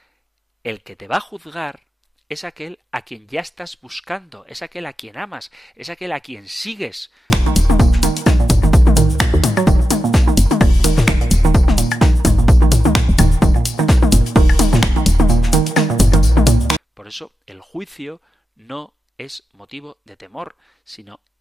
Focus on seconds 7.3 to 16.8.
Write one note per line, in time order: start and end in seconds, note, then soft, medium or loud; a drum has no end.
7.32 7.42 D#1 medium
7.32 finger snap loud
7.32 kick loud
7.32 snare loud
7.32 tambourine medium
7.32 shaker medium
7.46 7.51 D#3 loud
7.46 closed hi-hat soft
7.46 high tom soft
7.46 shaker soft
7.56 8.10 D#1 loud
7.56 closed hi-hat loud
7.56 tambourine medium
7.56 shaker medium
7.70 7.75 D#3 medium
7.70 high tom medium
7.70 shaker soft
7.80 7.86 A#2 medium
7.80 kick loud
7.80 tambourine medium
7.80 shaker medium
7.92 snare soft
7.92 shaker soft
8.03 8.10 D#3 loud
8.03 closed hi-hat loud
8.03 high tom soft
8.03 tambourine medium
8.03 shaker loud
8.16 closed hi-hat soft
8.16 shaker soft
8.26 8.33 D#3 medium
8.26 kick loud
8.26 snare loud
8.26 high tom medium
8.26 tambourine loud
8.26 percussion blips medium
8.26 shaker medium
8.40 8.45 A#2 medium
8.40 shaker soft
8.49 8.75 F#1 medium
8.49 kick medium
8.49 closed hi-hat loud
8.49 mid tom medium
8.49 tambourine medium
8.49 shaker medium
8.63 8.68 D#3 loud
8.63 high tom soft
8.63 shaker soft
8.73 9.12 A#1 loud
8.73 kick loud
8.73 tambourine medium
8.73 shaker medium
8.87 8.92 D#3 medium
8.87 high tom medium
8.87 shaker soft
8.96 9.07 D#3 loud
8.96 closed hi-hat loud
8.96 mid tom medium
8.96 tambourine medium
8.96 shaker medium
9.10 9.25 C#2 medium
9.10 shaker soft
9.19 9.27 A#2 medium
9.19 finger snap loud
9.19 kick loud
9.19 snare loud
9.19 high tom soft
9.19 tambourine medium
9.19 shaker medium
9.34 9.40 D#2 loud
9.34 9.39 D#3 medium
9.34 shaker soft
9.44 closed hi-hat loud
9.44 mid tom medium
9.44 high tom medium
9.44 tambourine medium
9.44 shaker medium
9.57 9.60 F#3 loud
9.57 percussion blips medium
9.57 shaker soft
9.67 9.76 D#1 loud
9.67 9.74 D#3 loud
9.67 kick loud
9.67 high tom soft
9.67 tambourine medium
9.67 shaker medium
9.81 shaker soft
9.90 9.97 D#3 medium
9.90 closed hi-hat loud
9.90 high tom medium
9.90 tambourine medium
9.90 shaker loud
10.04 10.09 A#2 medium
10.04 shaker soft
10.14 kick loud
10.14 snare loud
10.14 tambourine loud
10.14 shaker medium
10.28 10.32 D#3 loud
10.28 high tom soft
10.28 shaker soft
10.37 10.47 F#1 medium
10.37 closed hi-hat medium
10.37 tambourine medium
10.37 shaker medium
10.50 10.56 D#3 medium
10.50 closed hi-hat soft
10.50 high tom medium
10.50 shaker soft
10.61 11.03 D#1 medium
10.61 10.67 A#2 medium
10.61 kick loud
10.61 open hi-hat medium
10.61 percussion blips medium
10.61 shaker medium
10.74 shaker soft
10.84 10.91 D#3 loud
10.84 closed hi-hat loud
10.84 high tom soft
10.84 tambourine medium
10.84 shaker loud
10.97 snare medium
10.97 mid tom medium
10.97 shaker soft
11.07 11.17 D#1 medium
11.07 11.14 D#3 medium
11.07 finger snap loud
11.07 kick loud
11.07 snare loud
11.07 high tom medium
11.07 tambourine medium
11.07 shaker medium
11.20 11.26 A#2 medium
11.20 closed hi-hat soft
11.20 shaker soft
11.31 11.85 D#1 loud
11.31 closed hi-hat loud
11.31 tambourine medium
11.31 shaker medium
11.44 11.50 D#3 loud
11.44 high tom soft
11.44 shaker soft
11.54 kick loud
11.54 tambourine medium
11.54 shaker soft
11.68 11.73 D#3 medium
11.68 snare medium
11.68 high tom medium
11.68 shaker soft
11.78 11.85 A#2 medium
11.78 closed hi-hat medium
11.78 tambourine medium
11.78 shaker loud
11.90 closed hi-hat soft
11.90 percussion blips medium
11.90 shaker soft
12.01 12.08 D#3 loud
12.01 kick loud
12.01 snare loud
12.01 high tom soft
12.01 tambourine medium
12.01 shaker soft
12.15 shaker soft
12.25 12.50 F#1 medium
12.25 12.32 D#3 medium
12.25 kick medium
12.25 closed hi-hat medium
12.25 mid tom medium
12.25 high tom medium
12.25 tambourine medium
12.25 shaker medium
12.38 12.43 A#2 medium
12.38 shaker soft
12.48 12.87 A#1 loud
12.48 kick loud
12.48 tambourine medium
12.48 shaker medium
12.62 12.67 D#3 loud
12.62 high tom soft
12.62 shaker soft
12.72 closed hi-hat medium
12.72 mid tom medium
12.72 tambourine medium
12.72 shaker medium
12.85 13.00 C#2 medium
12.85 12.90 D#3 medium
12.85 high tom medium
12.85 shaker soft
12.95 13.02 A#2 medium
12.95 finger snap loud
12.95 kick loud
12.95 snare loud
12.95 tambourine medium
12.95 shaker soft
13.09 13.15 D#1 loud
13.09 shaker soft
13.18 13.36 D#1 loud
13.18 13.25 D#3 loud
13.18 closed hi-hat medium
13.18 mid tom medium
13.18 high tom soft
13.18 tambourine medium
13.18 percussion blips medium
13.18 shaker loud
13.32 shaker soft
13.42 13.51 D#1 loud
13.42 13.49 D#3 medium
13.42 kick loud
13.42 high tom medium
13.42 tambourine medium
13.42 shaker medium
13.55 13.61 A#2 medium
13.55 shaker soft
13.65 closed hi-hat medium
13.65 tambourine medium
13.65 shaker loud
13.78 13.84 D#3 loud
13.78 high tom soft
13.78 shaker soft
13.88 kick loud
13.88 snare loud
13.88 tambourine medium
13.88 shaker medium
14.02 14.07 D#3 medium
14.02 high tom medium
14.02 shaker soft
14.12 14.22 F#1 medium
14.12 14.19 A#2 medium
14.12 closed hi-hat medium
14.12 tambourine medium
14.12 shaker loud
14.26 closed hi-hat soft
14.26 shaker soft
14.36 14.78 D#1 medium
14.36 14.43 D#3 loud
14.36 kick loud
14.36 open hi-hat medium
14.36 high tom soft
14.36 shaker medium
14.49 percussion blips medium
14.49 shaker soft
14.59 14.66 D#3 medium
14.59 closed hi-hat medium
14.59 high tom medium
14.59 tambourine medium
14.59 shaker medium
14.73 14.78 A#2 medium
14.73 snare medium
14.73 mid tom medium
14.73 shaker soft
14.83 14.92 D#1 medium
14.83 finger snap loud
14.83 kick loud
14.83 snare loud
14.83 tambourine medium
14.83 shaker medium
14.96 15.01 D#3 loud
14.96 closed hi-hat soft
14.96 high tom soft
14.96 shaker soft
15.06 15.60 D#1 loud
15.06 closed hi-hat medium
15.06 tambourine medium
15.06 shaker medium
15.19 15.25 D#3 medium
15.19 high tom medium
15.19 shaker soft
15.29 15.36 A#2 medium
15.29 tambourine medium
15.29 shaker medium
15.43 snare soft
15.43 shaker soft
15.53 15.60 D#3 loud
15.53 closed hi-hat medium
15.53 high tom soft
15.53 tambourine medium
15.53 shaker medium
15.66 closed hi-hat soft
15.66 shaker soft
15.76 15.83 D#3 medium
15.76 snare loud
15.76 high tom medium
15.76 tambourine medium
15.76 percussion blips medium
15.76 shaker soft
15.90 15.95 A#2 medium
15.90 shaker soft
15.99 16.25 F#1 medium
15.99 closed hi-hat medium
15.99 mid tom medium
15.99 tambourine medium
15.99 shaker loud
16.13 16.18 D#3 loud
16.13 closed hi-hat soft
16.13 high tom soft
16.13 shaker soft
16.23 16.62 A#1 loud
16.23 tambourine medium
16.23 shaker medium
16.37 16.42 D#3 medium
16.37 high tom medium
16.37 shaker soft
16.47 16.53 A#2 medium
16.47 closed hi-hat medium
16.47 mid tom medium
16.47 tambourine medium
16.47 shaker medium
16.60 16.75 C#2 medium
16.60 shaker soft
16.69 16.77 D#3 loud
16.69 finger snap loud
16.69 snare loud
16.69 high tom soft
16.69 tambourine loud
16.69 shaker medium